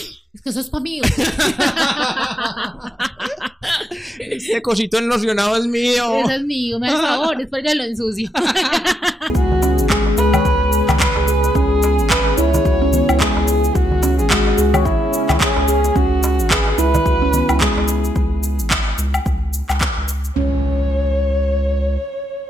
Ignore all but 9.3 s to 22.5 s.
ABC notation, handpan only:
X:1
M:4/4
L:1/16
Q:"Swing 16ths" 1/4=109
K:C#m
V:1 name="Handpan"
z2 C2 G,2 G c z4 z G G2 | C z3 B2 E E F C B, E G,4 | z2 C2 G,2 G c z4 z G G2 | C z3 B2 E E F C B, E G,4 |
z16 | C2 z12 z2 |]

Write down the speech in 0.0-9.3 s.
Es que eso es para mí. Este cosito enlocionado es mío. Eso es mío, me da favor, después yo lo ensucio.